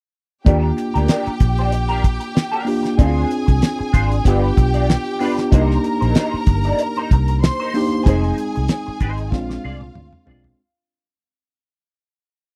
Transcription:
0.45 D#2 A#3 D4 F4 G4 A#4 G5, kick, closed hi-hat
0.77 muted clean electric guitar stroke, closed hi-hat
0.94 D2 D4 G4 A#4, closed hi-hat
1.08 D4 G4 A#4, snare, closed hi-hat
1.26 muted fingered electric bass stroke, closed hi-hat
1.40 A#1, muted clean electric guitar stroke, kick, closed hi-hat
1.58 D4 G4 C5, closed hi-hat
1.72 muted clean electric guitar stroke, closed hi-hat
1.89 D4 G4 A#4, closed hi-hat
2.03 muted clean electric guitar stroke, kick, closed hi-hat
2.20 muted clean electric guitar stroke, closed hi-hat
2.35 muted clean electric guitar stroke, snare, closed hi-hat
2.52 D4 G4 A#4
2.65 A#3 D4 F4 G4, muted clean electric guitar stroke, open hi-hat
2.83 muted clean electric guitar stroke, snare, closed hi-hat
2.98 D2 C4 D4 E4 F4 G#4 C5 G#5, kick, closed hi-hat
3.07 F4
3.31 closed hi-hat
3.46 C2, muted clean electric guitar stroke, kick, closed hi-hat
3.61 muted clean electric guitar stroke, snare, closed hi-hat
3.79 muted clean electric guitar stroke, muted fingered electric bass stroke
3.93 G#1 D4 F4 C5, kick, closed hi-hat
4.11 muted clean electric guitar stroke, closed hi-hat
4.25 G1 B3 D4 F4 G4 B4 G5, kick, closed hi-hat
4.57 B1, muted clean electric guitar stroke, kick, closed hi-hat
4.74 D4 F4 D5, closed hi-hat
4.89 muted clean electric guitar stroke, snare, closed hi-hat
5.19 B3 D4 F4 B4, open hi-hat
5.24 G4
5.37 muted clean electric guitar stroke, snare, closed hi-hat
5.51 C2 A#3 D4 D#4 F#4 A#4 C5 A#5, kick, closed hi-hat
5.61 G4
5.71 snare
5.84 muted clean electric guitar stroke, closed hi-hat
6.01 A#1 D#4 A#4 C5, closed hi-hat
6.15 D#4 A#4 C5, snare, closed hi-hat
6.34 muted fingered electric bass stroke
6.47 G1, muted clean electric guitar stroke, kick, closed hi-hat
6.64 D#4 A#4 D5, closed hi-hat
6.79 muted clean electric guitar stroke, closed hi-hat
6.96 D#4 A#4 C5, closed hi-hat
7.11 C2, muted clean electric guitar stroke, kick, closed hi-hat
7.28 muted clean electric guitar stroke, closed hi-hat
7.42 C5 C6, muted clean electric guitar stroke, snare, closed hi-hat
7.60 D#4 A#4 C5
7.74 A#3 D4 D#4 G4, muted clean electric guitar stroke, open hi-hat
7.92 muted clean electric guitar stroke, closed hi-hat
8.05 F1 G#3 C4 D#4 G#4 C5 G#5, kick, closed hi-hat
8.24 closed hi-hat
8.38 closed hi-hat
8.55 C2, muted clean electric guitar stroke, closed hi-hat
8.68 muted clean electric guitar stroke, snare, closed hi-hat
8.87 muted clean electric guitar stroke, muted fingered electric bass stroke
9.00 G#1 D#4 G#4 C5, kick, closed hi-hat
9.18 muted clean electric guitar stroke, closed hi-hat
9.31 A#1 G#3 C4 D4 F4 F5, muted clean electric guitar stroke, kick, snare
9.50 muted clean electric guitar stroke, snare
9.64 C2 F4 G#4 D5
9.81 muted clean electric guitar stroke, high tom
9.95 D2, muted clean electric guitar stroke, mid tom
10.13 mid tom
10.26 B1 G#3 C4 D4 F4 G#4 D5, floor tom
10.44 muted clean electric guitar stroke, floor tom

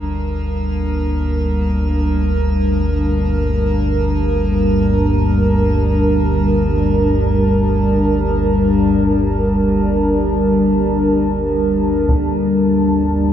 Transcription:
Already playing: G1 D2 G3 A#3 D4 A#4 A5
12.09 G1 D2, taiko

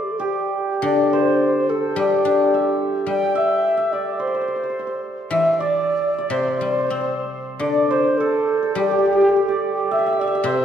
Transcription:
Already playing: E3 C5 D5 E5
0.03 G4
0.11 A4
0.19 G4
0.82 D3 D5
1.03 D5
1.13 C5
1.69 A4
1.96 G3 G4
2.25 D4
2.54 E5
3.07 G3 G5
3.35 E5
3.77 E5
3.92 D5
4.19 C5
4.27 C5
4.34 C5
4.41 C5
4.48 C5
4.56 C5
4.63 C5
4.70 C5
4.79 C5
4.87 C5
5.31 E3 E5
5.53 E5
5.59 D5
6.18 D5
6.30 C3 C5
6.40 C5
6.48 C5
6.57 G3 C5
6.66 C5
6.72 C5
6.79 C5
6.87 C4 C5
6.94 C5
7.01 C5
7.59 D3 D5
7.90 C5
8.18 A4
8.63 A4
8.75 G3 G4
8.84 A4
8.88 G4
8.98 G4
9.06 G4
9.13 G4
9.21 G4
9.28 G4
9.36 G4
9.48 D5
9.91 E5
9.99 E5
10.06 E5
10.13 E5
10.19 D5 E5
10.27 E5
10.35 E5
10.40 C3 D5
10.46 C5

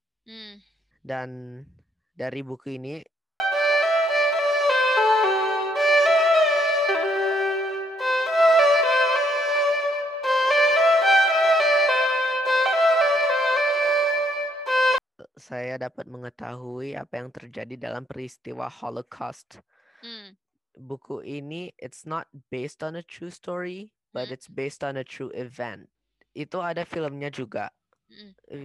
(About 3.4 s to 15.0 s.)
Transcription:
3.54 D5
3.82 E5
4.12 D5
4.34 E5
4.39 D5
4.69 C5
4.97 A4
5.23 G4
5.77 D5
6.06 E5
6.33 D5
6.88 G4
6.95 E4
7.03 G4
8.01 C5
8.30 E5
8.59 D5
8.86 C5
9.16 D5
10.25 C5
10.50 D5
10.76 E5
11.05 G5
11.31 E5
11.60 D5
11.88 C5
12.46 C5
12.66 G5
12.73 E5
13.01 D5
13.22 D5
13.29 C5
13.57 D5
14.67 C5
14.94 E5

